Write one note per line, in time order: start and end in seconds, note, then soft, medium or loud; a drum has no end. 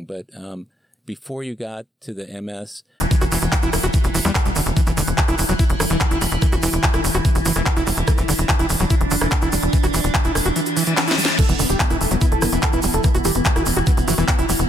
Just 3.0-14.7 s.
3.00 3.07 E1 medium
3.00 11.37 E3 medium
3.00 4.79 F#3 medium
3.00 closed hi-hat medium
3.00 shaker soft
3.11 3.16 E3 medium
3.11 kick loud
3.11 closed hi-hat medium
3.11 shaker medium
3.21 3.27 E1 medium
3.21 3.24 F#4 loud
3.21 cross-stick soft
3.21 closed hi-hat medium
3.21 shaker soft
3.32 3.38 E1 loud
3.32 3.39 E3 medium
3.32 open hi-hat loud
3.32 shaker loud
3.42 3.48 E1 medium
3.42 closed hi-hat medium
3.42 shaker soft
3.52 3.55 E3 medium
3.52 kick loud
3.52 clap loud
3.52 closed hi-hat medium
3.52 shaker medium
3.63 3.69 E1 medium
3.63 3.70 E4 loud
3.63 closed hi-hat medium
3.63 shaker soft
3.73 3.79 E1 loud
3.73 cross-stick medium
3.73 open hi-hat loud
3.73 shaker medium
3.83 3.90 E1 medium
3.83 3.86 F#4 medium
3.83 closed hi-hat medium
3.83 shaker soft
3.93 3.98 E3 medium
3.93 kick loud
3.93 closed hi-hat medium
3.93 shaker medium
4.04 4.10 E1 medium
4.04 closed hi-hat medium
4.04 shaker soft
4.14 4.21 E1 loud
4.14 4.19 E3 medium
4.14 open hi-hat loud
4.14 shaker medium
4.25 4.31 E2 medium
4.25 4.32 G3 loud
4.25 closed hi-hat medium
4.25 shaker soft
4.35 kick loud
4.35 cross-stick soft
4.35 clap loud
4.35 closed hi-hat medium
4.35 shaker medium
4.46 4.52 E1 medium
4.46 4.50 G3 medium
4.46 closed hi-hat medium
4.46 shaker soft
4.56 4.62 E1 loud
4.56 4.60 D3 loud
4.56 open hi-hat loud
4.56 shaker loud
4.66 4.72 E1 medium
4.66 closed hi-hat medium
4.66 shaker soft
4.77 4.81 E3 medium
4.77 8.10 E4 medium
4.77 kick loud
4.77 closed hi-hat medium
4.77 shaker medium
4.87 4.93 E1 medium
4.87 4.92 E3 medium
4.87 closed hi-hat medium
4.87 shaker soft
4.97 5.03 E1 loud
4.97 5.02 D3 medium
4.97 open hi-hat loud
4.97 shaker medium
5.07 5.14 E1 medium
5.07 closed hi-hat medium
5.07 shaker soft
5.18 5.23 E3 medium
5.18 kick loud
5.18 clap loud
5.18 closed hi-hat medium
5.18 shaker medium
5.28 5.34 E1 medium
5.28 5.35 E4 loud
5.28 cross-stick soft
5.28 closed hi-hat medium
5.28 shaker soft
5.38 5.45 E1 loud
5.38 open hi-hat loud
5.38 shaker medium
5.49 5.55 E1 medium
5.49 5.54 F#3 medium
5.49 closed hi-hat medium
5.49 shaker soft
5.59 5.64 E4 medium
5.59 kick loud
5.59 closed hi-hat medium
5.59 shaker medium
5.70 5.76 E1 medium
5.70 closed hi-hat medium
5.80 5.86 F#1 loud
5.80 5.85 D3 medium
5.80 cross-stick medium
5.80 open hi-hat loud
5.80 shaker loud
5.90 5.96 E1 medium
5.90 5.97 E3 medium
5.90 closed hi-hat medium
5.90 shaker soft
6.00 kick loud
6.00 clap loud
6.00 closed hi-hat medium
6.00 shaker soft
6.11 6.17 E1 medium
6.11 6.18 E4 loud
6.11 closed hi-hat medium
6.11 shaker soft
6.21 6.27 E1 loud
6.21 6.24 G3 medium
6.21 open hi-hat loud
6.21 shaker loud
6.31 6.38 E1 medium
6.31 closed hi-hat medium
6.31 shaker soft
6.42 6.47 E3 medium
6.42 kick loud
6.42 cross-stick soft
6.42 closed hi-hat medium
6.42 shaker soft
6.52 6.59 E1 medium
6.52 6.55 F#4 loud
6.52 closed hi-hat medium
6.52 shaker soft
6.63 6.69 E1 loud
6.63 6.70 E3 medium
6.63 open hi-hat loud
6.63 shaker medium
6.72 6.79 E1 medium
6.72 closed hi-hat medium
6.72 shaker soft
6.83 6.86 E3 medium
6.83 kick loud
6.83 clap loud
6.83 closed hi-hat medium
6.83 shaker soft
6.94 7.00 E1 medium
6.94 7.01 E4 loud
6.94 cross-stick medium
6.94 closed hi-hat medium
6.94 shaker soft
7.04 7.10 E1 loud
7.04 open hi-hat loud
7.04 shaker medium
7.14 7.21 E1 medium
7.14 7.17 F#4 medium
7.14 closed hi-hat medium
7.14 shaker soft
7.25 7.29 E3 medium
7.25 kick loud
7.25 closed hi-hat medium
7.25 shaker soft
7.35 7.41 E1 medium
7.35 closed hi-hat medium
7.35 shaker soft
7.45 7.52 F#1 loud
7.45 7.52 E3 medium
7.45 open hi-hat loud
7.45 shaker medium
7.55 7.62 E1 medium
7.55 7.63 E3 medium
7.55 cross-stick soft
7.55 closed hi-hat medium
7.55 shaker soft
7.66 kick loud
7.66 clap loud
7.66 closed hi-hat medium
7.66 shaker soft
7.77 7.83 E1 medium
7.77 7.83 E4 loud
7.77 closed hi-hat medium
7.77 shaker soft
7.87 7.93 E1 loud
7.87 7.90 G3 medium
7.87 open hi-hat loud
7.87 shaker medium
7.97 8.03 E1 medium
7.97 closed hi-hat medium
7.97 shaker soft
8.08 8.12 E3 medium
8.08 11.41 D4 medium
8.08 kick loud
8.08 cross-stick medium
8.08 closed hi-hat medium
8.08 shaker soft
8.18 8.24 E1 medium
8.18 8.23 E3 medium
8.18 closed hi-hat medium
8.18 shaker soft
8.28 8.34 E1 loud
8.28 8.33 D3 medium
8.28 open hi-hat loud
8.28 shaker medium
8.39 8.45 E1 medium
8.39 closed hi-hat medium
8.39 shaker soft
8.49 8.54 E3 medium
8.49 kick loud
8.49 clap loud
8.49 closed hi-hat medium
8.49 shaker soft
8.59 8.65 E1 medium
8.59 8.66 E4 loud
8.59 closed hi-hat medium
8.59 shaker soft
8.70 8.76 E1 loud
8.70 open hi-hat loud
8.70 shaker medium
8.80 8.86 E1 medium
8.80 8.85 F#3 medium
8.80 closed hi-hat medium
8.80 shaker soft
8.90 8.95 E4 medium
8.90 kick loud
8.90 closed hi-hat medium
8.90 shaker medium
9.01 9.07 E1 medium
9.01 closed hi-hat medium
9.11 9.17 F#1 loud
9.11 9.16 D3 medium
9.11 open hi-hat loud
9.11 shaker medium
9.21 9.28 E1 medium
9.21 9.28 E3 medium
9.21 cross-stick medium
9.21 closed hi-hat medium
9.21 shaker soft
9.31 kick loud
9.31 clap loud
9.31 closed hi-hat medium
9.31 shaker soft
9.42 9.48 E1 medium
9.42 9.49 E4 loud
9.42 closed hi-hat medium
9.42 shaker soft
9.52 9.59 E1 loud
9.52 9.55 G3 medium
9.52 open hi-hat loud
9.52 shaker medium
9.62 9.69 E1 medium
9.62 closed hi-hat medium
9.62 shaker soft
9.73 9.78 E3 medium
9.73 kick loud
9.73 closed hi-hat medium
9.73 shaker medium
9.83 9.90 E1 medium
9.83 9.86 F#4 loud
9.83 cross-stick soft
9.83 closed hi-hat medium
9.83 shaker soft
9.94 10.00 E1 loud
9.94 10.01 E3 medium
9.94 open hi-hat loud
9.94 shaker medium
10.04 10.10 E1 medium
10.04 closed hi-hat medium
10.04 shaker soft
10.15 10.17 E3 medium
10.15 kick loud
10.15 clap loud
10.15 closed hi-hat medium
10.15 shaker soft
10.24 10.31 E1 medium
10.24 10.32 E4 medium
10.24 closed hi-hat medium
10.24 shaker soft
10.35 10.41 E1 loud
10.35 cross-stick medium
10.35 open hi-hat loud
10.35 shaker medium
10.45 10.52 E1 medium
10.45 10.48 F#4 medium
10.45 closed hi-hat medium
10.45 shaker soft
10.56 10.60 E3 medium
10.56 closed hi-hat medium
10.56 reverse cymbal medium
10.56 shaker medium
10.66 closed hi-hat medium
10.66 shaker soft
10.77 10.83 E3 medium
10.77 open hi-hat loud
10.77 shaker medium
10.86 10.94 E3 medium
10.86 closed hi-hat medium
10.86 shaker soft
10.97 snare medium
10.97 clap loud
10.97 closed hi-hat medium
10.97 shaker soft
11.07 11.14 E4 loud
11.07 snare medium
11.07 closed hi-hat medium
11.07 shaker soft
11.18 11.21 G3 medium
11.18 open hi-hat loud
11.18 shaker medium
11.25 snare medium
11.25 closed hi-hat medium
11.25 shaker soft
11.38 14.68 E3 medium
11.38 11.43 E3 medium
11.38 14.68 E4 medium
11.38 11.45 A4 loud
11.38 kick loud
11.38 closed hi-hat medium
11.38 crash medium
11.38 shaker medium
11.49 11.55 E1 medium
11.49 11.54 E3 medium
11.49 11.56 B3 medium
11.49 closed hi-hat medium
11.49 shaker soft
11.59 11.65 E1 loud
11.59 11.64 D3 medium
11.59 11.66 B3 medium
11.59 open hi-hat loud
11.59 shaker medium
11.70 11.76 E1 medium
11.70 11.76 G4 medium
11.70 closed hi-hat medium
11.70 shaker soft
11.80 11.85 E3 medium
11.80 11.87 B3 medium
11.80 kick loud
11.80 clap loud
11.80 closed hi-hat medium
11.80 shaker medium
11.90 11.96 E1 medium
11.90 11.97 B3 medium
11.90 11.97 E4 loud
11.90 cross-stick soft
11.90 closed hi-hat medium
11.90 shaker soft
12.01 12.07 E1 loud
12.01 12.07 A4 medium
12.01 open hi-hat loud
12.01 shaker medium
12.11 12.17 E1 medium
12.11 12.16 F#3 medium
12.11 12.18 B3 medium
12.11 closed hi-hat medium
12.11 shaker soft
12.21 12.28 B3 medium
12.21 12.26 E4 medium
12.21 kick loud
12.21 closed hi-hat medium
12.21 shaker soft
12.32 12.38 E1 medium
12.32 12.38 A4 loud
12.32 closed hi-hat medium
12.42 12.48 F#1 loud
12.42 12.47 D3 medium
12.42 12.49 B3 medium
12.42 cross-stick medium
12.42 open hi-hat loud
12.42 shaker medium
12.52 12.59 E1 medium
12.52 12.59 E3 medium
12.52 12.59 B3 medium
12.52 closed hi-hat medium
12.52 shaker soft
12.62 12.70 A4 medium
12.62 kick loud
12.62 clap loud
12.62 closed hi-hat medium
12.62 shaker medium
12.73 12.79 E1 medium
12.73 12.80 B3 medium
12.73 12.80 E4 loud
12.73 closed hi-hat medium
12.73 shaker soft
12.83 12.90 E1 loud
12.83 12.86 G3 medium
12.83 12.90 B3 medium
12.83 open hi-hat loud
12.83 shaker loud
12.93 13.00 E1 medium
12.93 13.01 A4 medium
12.93 closed hi-hat medium
12.93 shaker soft
13.04 13.09 E3 medium
13.04 13.11 B3 medium
13.04 kick loud
13.04 cross-stick soft
13.04 closed hi-hat medium
13.04 shaker soft
13.15 13.21 E1 medium
13.15 13.21 B3 medium
13.15 13.17 F#4 loud
13.15 closed hi-hat medium
13.15 shaker soft
13.25 13.31 E1 loud
13.25 13.32 E3 medium
13.25 13.32 G4 loud
13.25 open hi-hat loud
13.25 shaker medium
13.35 13.41 E1 medium
13.35 13.42 B3 medium
13.35 closed hi-hat medium
13.35 shaker soft
13.45 13.48 E3 medium
13.45 13.52 B3 medium
13.45 kick loud
13.45 clap loud
13.45 closed hi-hat medium
13.45 shaker medium
13.56 13.62 E1 medium
13.56 13.63 E4 loud
13.56 13.63 F#4 medium
13.56 cross-stick medium
13.56 closed hi-hat medium
13.56 shaker soft
13.66 13.72 E1 loud
13.66 13.73 B3 medium
13.66 open hi-hat loud
13.66 shaker loud
13.77 13.83 E1 medium
13.77 13.79 F#4 medium
13.77 13.83 G4 loud
13.77 closed hi-hat medium
13.77 shaker soft
13.87 13.92 E3 medium
13.87 13.94 B3 medium
13.87 kick loud
13.87 closed hi-hat medium
13.87 shaker medium
13.97 14.03 E1 medium
13.97 14.04 B3 medium
13.97 closed hi-hat medium
13.97 shaker soft
14.08 14.14 F#1 loud
14.08 14.15 E3 medium
14.08 14.14 F#4 loud
14.08 open hi-hat loud
14.08 shaker medium
14.18 14.24 E1 medium
14.18 14.25 E3 medium
14.18 14.25 B3 medium
14.18 cross-stick soft
14.18 closed hi-hat medium
14.18 shaker soft
14.28 14.35 B3 medium
14.28 kick loud
14.28 clap loud
14.28 closed hi-hat medium
14.28 shaker medium
14.39 14.45 E1 medium
14.39 14.45 E4 loud
14.39 14.46 E4 loud
14.39 closed hi-hat medium
14.39 shaker soft
14.49 14.55 E1 loud
14.49 14.52 G3 medium
14.49 14.56 B3 medium
14.49 open hi-hat loud
14.49 shaker loud
14.59 14.65 E1 medium
14.59 14.66 B3 medium
14.59 closed hi-hat medium
14.59 shaker soft